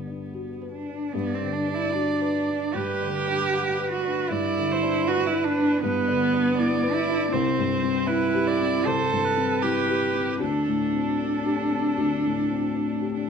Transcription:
0.00 1.10 G2 soft
0.00 1.16 D3 soft
0.00 0.69 B3 soft
0.00 0.07 D4 soft
0.00 0.29 G4 soft
0.00 0.62 B4 soft
0.00 1.15 F#5 soft
0.07 0.50 D4 soft
0.34 0.76 F#4 soft
0.62 1.04 B4 soft
0.72 1.15 D4 medium
0.89 1.14 D4 soft
1.13 2.72 G2 medium
1.13 1.36 B3 medium
1.13 2.77 D5 medium
1.34 1.54 C4 medium
1.41 1.83 D3 soft
1.52 1.76 D4 medium
1.68 2.10 D4 soft
1.74 1.94 E4 medium
1.93 2.75 D4 medium
1.93 2.37 F#4 soft
2.21 2.65 B4 soft
2.48 2.91 D4 soft
2.73 4.27 G2 soft
2.73 3.90 G4 medium
2.73 3.14 B4 medium
3.02 3.43 D3 soft
3.14 4.33 B4 soft
3.27 3.69 D4 soft
3.54 3.95 F#5 soft
3.79 4.20 B4 soft
3.91 4.31 F#4 medium
4.04 4.30 D4 soft
4.29 5.79 G2 medium
4.29 5.09 E4 loud
4.29 4.73 D5 medium
4.57 4.98 D3 soft
4.71 5.10 C5 medium
4.83 5.23 D4 medium
5.07 5.48 E4 soft
5.07 5.28 F#4 loud
5.07 5.83 B4 medium
5.27 5.46 E4 medium
5.33 5.73 B4 medium
5.44 5.83 D4 medium
5.58 5.98 D4 medium
5.81 7.29 G2 medium
5.81 6.95 B3 loud
5.81 6.57 B4 medium
6.08 6.48 D3 medium
6.33 6.73 D4 medium
6.58 6.98 E4 medium
6.58 7.34 D5 medium
6.83 7.22 B4 medium
6.94 7.31 E4 loud
7.08 7.33 D4 medium
7.32 8.82 C2 medium
7.32 8.08 C4 medium
7.32 8.09 C5 medium
7.58 7.98 G2 medium
7.83 8.23 C4 medium
8.06 8.87 E4 medium
8.06 8.50 E4 soft
8.06 8.48 B4 medium
8.34 8.76 G4 medium
8.47 8.88 D5 medium
8.61 9.02 C4 soft
8.86 10.36 C2 medium
8.86 9.64 A4 loud
8.86 9.26 C5 medium
9.11 9.52 G2 soft
9.25 10.43 B4 medium
9.37 9.77 C4 medium
9.62 10.03 E4 soft
9.62 10.39 G4 medium
9.88 10.29 G4 medium
10.14 10.40 C4 soft
10.40 11.94 D2 soft
10.40 13.11 D4 medium
10.40 13.29 A4 soft
10.66 11.08 A2 soft
10.92 11.34 C4 soft
11.19 11.61 D4 soft
11.45 11.87 G4 soft
11.71 12.13 C4 soft
11.97 13.29 D2 soft
12.24 12.65 A2 soft
12.50 12.92 C4 soft
12.75 13.17 D4 soft
13.01 13.29 G4 soft
13.14 13.29 D4 medium

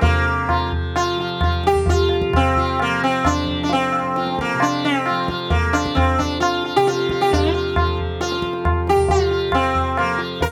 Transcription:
0.00 1.71 F2 medium
0.00 0.06 C3 medium
0.00 0.61 F3 medium
0.00 0.68 A#3 medium
0.00 0.25 F4 soft
0.00 tabla tin loud
0.00 tabla ge medium
0.06 2.29 C3 medium
0.49 0.71 F4 soft
0.49 tabla na medium
0.49 tabla ge medium
0.61 1.17 F3 medium
0.72 tabla ge medium
0.96 1.19 F4 medium
0.96 tabla na medium
1.17 2.86 F3 medium
1.17 1.41 F4 soft
1.41 1.64 F4 soft
1.41 tabla na medium
1.41 tabla ge medium
1.64 1.90 G4 medium
1.64 tabla te medium
1.72 4.01 F2 medium
1.72 tabla ge medium
1.86 2.31 F4 medium
1.86 tabla tin medium
1.86 tabla ge medium
2.09 tabla na medium
2.22 tabla ke medium
2.29 4.54 C3 medium
2.33 2.82 C4 medium
2.33 tabla na medium
2.33 tabla ge medium
2.56 2.78 F4 soft
2.56 tabla ge medium
2.80 3.03 A#3 medium
2.80 tabla na medium
2.86 3.44 F3 medium
3.04 3.26 C4 medium
3.25 3.62 D4 medium
3.25 tabla na medium
3.25 tabla ge medium
3.44 5.10 F3 medium
3.44 tabla ge medium
3.63 3.70 D4 medium
3.69 4.40 C4 medium
3.69 tabla tin medium
3.92 tabla na medium
4.02 6.21 F2 medium
4.16 4.38 F4 soft
4.16 tabla te medium
4.27 tabla te medium
4.39 4.63 A#3 medium
4.39 tabla ke medium
4.49 tabla te medium
4.54 6.76 C3 medium
4.60 4.85 D4 medium
4.60 tabla na medium
4.85 5.26 C4 medium
5.06 5.27 F4 soft
5.06 tabla na medium
5.10 5.67 F3 medium
5.28 5.50 F4 soft
5.28 tabla ke medium
5.50 5.74 A#3 medium
5.50 tabla tin medium
5.50 tabla ge medium
5.67 7.30 F3 medium
5.73 5.97 D4 medium
5.73 tabla na medium
5.86 tabla ke medium
5.95 6.19 C4 medium
5.95 tabla na medium
5.95 tabla ge medium
6.19 8.41 F2 medium
6.19 6.40 D4 medium
6.19 tabla ge medium
6.40 6.64 F4 medium
6.40 tabla na medium
6.65 6.85 F4 soft
6.76 8.95 C3 medium
6.76 6.87 G4 medium
6.87 7.09 F4 medium
6.87 tabla te medium
6.99 tabla te medium
7.09 7.31 F4 soft
7.09 tabla ke medium
7.21 7.31 G4 medium
7.21 tabla te medium
7.30 7.86 F3 medium
7.30 7.53 D4 medium
7.30 tabla tin loud
7.30 tabla ge medium
7.54 7.74 F4 soft
7.76 7.97 F4 soft
7.76 tabla na medium
7.76 tabla ge medium
7.86 9.48 F3 medium
7.99 tabla ge medium
8.21 8.89 F4 medium
8.21 tabla te medium
8.32 tabla te medium
8.42 10.52 F2 medium
8.42 tabla ke medium
8.53 tabla te medium
8.65 tabla na medium
8.65 tabla ge medium
8.87 9.11 G4 medium
8.87 tabla te medium
8.95 10.52 C3 medium
8.95 tabla ge soft
9.08 9.29 F4 medium
9.08 tabla tin medium
9.08 tabla ge medium
9.31 9.52 F4 soft
9.48 10.03 F3 medium
9.52 9.98 C4 medium
9.52 tabla na medium
9.52 tabla ge medium
9.75 tabla ge medium
9.97 10.19 A#3 medium
9.97 tabla na medium
10.03 10.52 F3 medium
10.18 10.39 F4 soft
10.41 10.52 A#4 medium
10.41 tabla tin medium
10.41 tabla ge medium

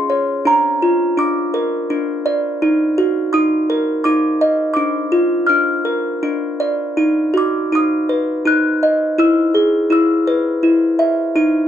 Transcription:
0.00 0.46 C#4 medium
0.00 0.45 G#4 medium
0.00 0.41 C6 medium
0.10 0.45 C#5 medium
0.45 1.16 D4 medium
0.45 1.21 A#5 medium
0.82 2.25 F4 medium
1.17 1.89 D4 medium
1.17 2.21 D6 medium
1.54 2.61 A#4 medium
1.90 2.61 D4 medium
2.26 2.61 D5 medium
2.62 3.33 D#4 medium
2.98 4.41 F#4 medium
3.33 4.04 D#4 medium
3.33 4.06 D#6 medium
3.70 4.77 A#4 medium
4.04 4.76 D#4 medium
4.04 4.72 D6 medium
4.41 4.77 D#5 medium
4.74 5.48 D4 medium
4.74 5.49 D6 medium
5.12 6.59 F4 medium
5.46 6.22 D4 medium
5.46 6.54 F6 medium
5.85 6.97 A#4 medium
6.23 6.97 D4 medium
6.60 6.97 D5 medium
6.97 7.71 D#4 medium
7.34 8.81 F#4 medium
7.34 7.74 D6 medium
7.72 8.44 D#4 medium
7.72 8.43 D#6 medium
8.09 9.19 B4 medium
8.45 9.18 D#4 medium
8.45 9.15 F#6 medium
8.83 9.19 D#5 medium
9.18 9.89 E4 medium
9.18 9.91 E6 medium
9.54 10.98 G#4 medium
9.90 10.62 E4 medium
9.90 10.95 E6 medium
10.27 11.34 B4 medium
10.63 11.34 E4 medium
10.99 11.35 E5 medium
11.36 11.68 D#4 medium

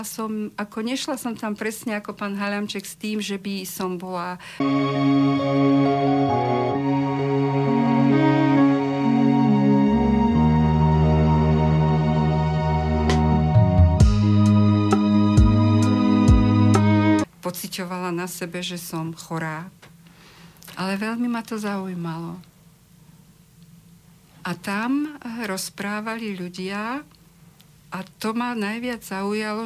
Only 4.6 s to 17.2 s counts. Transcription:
4.60 5.37 C#3 medium
4.60 4.95 C#4 medium
4.60 5.85 G#4 soft
4.60 10.31 G#4 medium
4.60 6.72 D#5 medium
4.60 6.71 F5 medium
4.60 6.72 C#6 medium
4.95 6.71 C#4 soft
5.39 6.26 C#3 medium
5.39 5.82 C#5 medium
5.85 6.72 G#4 soft
5.85 6.06 F5 medium
6.07 6.28 F#5 medium
6.30 6.72 B2 medium
6.30 6.72 G#5 medium
6.75 9.86 C#3 medium
6.75 7.64 C#4 medium
6.75 10.32 C#5 medium
6.75 10.32 F#5 medium
6.75 13.97 A#5 medium
7.19 8.08 G#4 soft
7.65 8.13 A#3 medium
7.65 8.54 C#4 soft
8.10 8.56 D#4 medium
8.10 9.43 G#4 soft
8.55 10.31 C#4 soft
8.55 8.76 C#4 medium
9.02 9.48 A#3 medium
9.45 9.93 G#3 medium
9.45 10.32 G#4 soft
9.90 10.32 C#2 medium
9.90 11.27 A#3 medium
10.35 12.59 D#2 medium
10.35 10.79 D#3 medium
10.35 13.97 F#4 medium
10.35 13.97 D#5 medium
10.35 13.97 F#5 medium
10.80 11.25 D#3 soft
11.26 11.70 D#3 soft
11.72 12.15 D#3 soft
12.16 13.07 D#3 soft
12.63 13.51 D#2 medium
13.08 13.98 D#3 soft
13.08 13.51 F#5 soft
13.08 snare soft
13.32 high tom soft
13.54 13.98 F#2 medium
13.54 13.97 D#5 soft
13.54 mid tom medium
13.78 floor tom medium
14.00 15.33 G#2 medium
14.00 14.45 G#3 medium
14.00 17.24 G#4 medium
14.00 17.24 D#5 medium
14.00 17.24 B5 medium
14.00 17.24 D#6 medium
14.00 kick medium
14.00 closed hi-hat medium
14.00 crash medium
14.23 14.67 D#4 soft
14.46 14.90 G#3 soft
14.46 closed hi-hat medium
14.68 15.13 D#4 soft
14.91 15.36 G#3 soft
14.91 15.35 G#3 medium
14.91 cross-stick medium
14.91 closed hi-hat medium
15.15 15.59 D#4 soft
15.37 16.24 G#2 medium
15.37 15.81 G#3 soft
15.37 15.85 A#3 medium
15.37 kick medium
15.37 closed hi-hat soft
15.60 16.05 D#4 soft
15.82 16.27 G#3 medium
15.82 16.76 B3 medium
15.82 closed hi-hat medium
16.06 16.50 D#4 soft
16.28 17.24 G#2 medium
16.28 16.73 G#3 soft
16.28 kick medium
16.28 closed hi-hat soft
16.51 16.96 D#4 soft
16.74 17.18 G#3 soft
16.74 17.22 D#4 medium
16.74 cross-stick medium
16.74 closed hi-hat medium
16.97 17.24 D#4 soft
17.19 17.24 G#3 soft
17.19 17.24 C#4 medium
17.19 closed hi-hat medium

